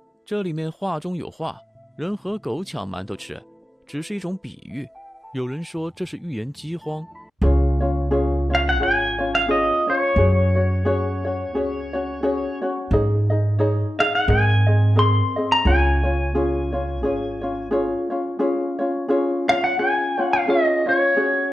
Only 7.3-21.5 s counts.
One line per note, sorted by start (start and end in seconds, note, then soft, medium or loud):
7.41 8.79 C#2 medium
7.41 7.81 C#4 medium
7.41 7.80 F4 medium
7.41 7.81 G#4 medium
7.41 7.79 C#5 medium
7.80 8.10 C#4 soft
7.80 8.10 F4 soft
7.80 8.11 C#5 medium
8.11 8.50 C#4 medium
8.11 8.50 F4 medium
8.11 8.49 G#4 medium
8.11 8.49 C#5 medium
8.50 8.79 C#4 soft
8.50 8.80 F4 soft
8.50 8.80 C#5 soft
8.55 8.60 F5 medium
8.69 8.82 F#5 medium
8.79 9.68 G#1 medium
8.79 9.18 C#4 soft
8.79 9.19 F4 medium
8.79 9.18 G#4 medium
8.79 9.17 C#5 medium
8.83 9.35 G#5 medium
9.18 9.47 C#4 soft
9.18 9.47 F4 medium
9.18 9.48 C#5 medium
9.35 9.49 F5 medium
9.48 9.87 C#4 medium
9.48 9.87 F4 medium
9.48 9.87 G#4 medium
9.48 9.86 C#5 medium
9.48 9.89 D#5 medium
9.88 10.17 C#4 soft
9.88 10.18 F4 soft
9.88 10.17 C#5 soft
9.88 12.59 C#5 medium
10.16 11.53 F#2 medium
10.16 10.56 C#4 medium
10.16 10.55 F#4 medium
10.16 10.56 G#4 medium
10.16 10.54 C#5 medium
10.55 10.84 C#4 soft
10.55 10.85 F#4 soft
10.55 10.85 C#5 soft
10.85 11.24 C#4 medium
10.85 11.24 F#4 medium
10.85 11.24 G#4 medium
10.85 11.24 C#5 medium
11.25 11.54 C#4 soft
11.25 11.55 F#4 soft
11.25 11.54 C#5 medium
11.53 12.42 C#2 loud
11.53 11.93 C#4 medium
11.53 11.93 F#4 medium
11.53 11.93 G#4 medium
11.57 11.92 C#5 medium
11.93 12.22 C#4 soft
11.93 12.22 F#4 soft
11.93 12.23 C#5 medium
12.23 12.61 C#4 medium
12.23 12.61 F#4 medium
12.23 12.61 G#4 medium
12.23 12.60 C#5 medium
12.62 12.92 C#4 soft
12.62 12.92 F#4 medium
12.62 12.91 C#5 medium
12.91 13.80 G#2 medium
12.91 13.31 D#4 medium
12.91 13.29 G#4 medium
12.91 13.30 C#5 medium
12.91 13.29 D#5 medium
13.30 13.58 D#4 soft
13.30 13.59 G#4 soft
13.30 13.59 D#5 medium
13.59 13.98 D#4 medium
13.59 13.98 G#4 medium
13.59 13.98 C#5 medium
13.59 13.98 D#5 medium
13.99 14.28 D#4 soft
13.99 14.28 G#4 soft
13.99 14.28 D#5 soft
13.99 14.15 F5 medium
14.15 14.30 F#5 medium
14.28 15.17 G#2 medium
14.28 14.67 C4 medium
14.28 14.66 G#4 medium
14.28 14.67 A#4 medium
14.28 14.65 D#5 medium
14.28 14.99 G#5 medium
14.66 14.95 C4 soft
14.66 14.95 G#4 soft
14.66 14.96 D#5 medium
14.96 15.35 C4 medium
14.96 15.35 G#4 medium
14.96 15.35 A#4 medium
14.96 15.35 D#5 medium
14.96 15.52 C6 medium
15.36 15.65 C4 soft
15.36 15.63 G#4 soft
15.36 15.66 D#5 medium
15.52 15.67 A#5 medium
15.65 17.03 C#2 medium
15.65 16.04 C#4 medium
15.65 16.03 F4 medium
15.65 16.04 G#4 medium
15.65 16.02 C#5 medium
15.65 17.68 G#5 medium
16.03 16.34 C#4 soft
16.03 16.34 F4 soft
16.03 16.34 C#5 medium
16.35 16.73 C#4 medium
16.35 16.72 F4 medium
16.35 16.73 G#4 medium
16.35 16.71 C#5 medium
16.72 17.02 C#4 soft
16.72 17.03 F4 soft
16.72 17.03 C#5 soft
17.03 17.92 G#1 medium
17.03 17.42 C#4 medium
17.03 17.42 F4 medium
17.03 17.41 G#4 medium
17.03 17.40 C#5 medium
17.41 17.70 C#4 soft
17.41 17.71 F4 medium
17.41 17.71 C#5 medium
17.71 18.10 C#4 medium
17.71 18.10 F4 medium
17.71 18.10 G#4 medium
17.71 18.09 C#5 medium
18.10 18.38 C#4 soft
18.10 18.39 F4 medium
18.10 18.39 C#5 medium
18.39 18.79 C#4 medium
18.39 18.79 F4 medium
18.39 18.78 G#4 medium
18.39 18.77 C#5 medium
18.79 19.08 C#4 soft
18.79 19.09 F4 soft
18.79 19.09 C#5 medium
19.08 19.48 C#4 medium
19.08 19.48 F4 medium
19.08 19.47 G#4 medium
19.08 19.47 C#5 medium
19.48 19.78 C#4 soft
19.48 19.78 F4 soft
19.48 19.78 C#5 soft
19.48 19.64 F5 medium
19.64 19.79 F#5 medium
19.79 20.17 C#4 medium
19.79 20.17 F4 medium
19.79 20.17 G#4 medium
19.79 20.17 C#5 medium
19.79 20.33 G#5 medium
20.18 20.47 C#4 soft
20.18 20.47 F4 medium
20.18 20.47 C#5 soft
20.33 20.48 F5 medium
20.48 20.86 C#4 medium
20.48 20.85 F4 medium
20.48 20.86 G#4 medium
20.48 20.85 C#5 medium
20.48 20.88 D#5 medium
20.86 21.16 C#4 soft
20.86 21.16 F4 soft
20.86 21.15 C#5 soft
20.86 21.52 C#5 medium
21.16 21.52 C#4 medium
21.16 21.52 F#4 medium
21.16 21.52 G#4 medium
21.16 21.52 C#5 medium